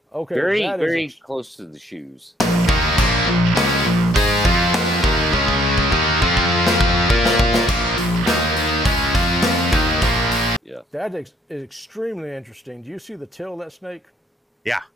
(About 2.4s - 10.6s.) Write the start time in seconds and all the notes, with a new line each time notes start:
Already playing: A#1
2.40 A#2 F3, snare, open hi-hat
2.68 D#2 D#3 A#3 D#4, kick
2.97 A#1 A#2 F3 A#3, kick, crash
3.25 A#1 A#2 F3
3.56 C#2 C#3 G#3 C#4, snare, open hi-hat
3.85 A#1 A#2 F3
4.16 G#2 G#3 D#4 G#4, kick, open hi-hat
4.44 F2 F3 C4 F4, kick
4.74 snare, open hi-hat
5.04 D#2 D#3 A#3 D#4, kick
5.33 C#2 C#3 G#3 C#4, kick
5.48 kick
5.78 kick
5.91 D#2 D#3 A#3 D#4, kick
6.21 F2 F3 C4 F4, kick
6.37 kick
6.67 snare
6.81 kick
7.09 A#2 A#3 F4 A#4, kick
7.26 snare
7.39 kick
7.54 snare
7.67 A#1 A#2 F3 A#3, kick, crash
7.97 A#1 A#2 F3, open hi-hat
8.26 D#2 D#3 A#3 D#4, snare, open hi-hat
8.57 open hi-hat
8.84 C#2 C#3 G#3 C#4, kick, open hi-hat
9.14 F2 F3 C4 F4, kick, open hi-hat
9.42 snare, open hi-hat
9.72 D#2 D#3 A#3 D#4, kick, open hi-hat
10.01 A#1 A#2 F3 A#3, kick, open hi-hat
10.32 open hi-hat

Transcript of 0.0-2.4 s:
Okay, Very, very ex- close to the shoes.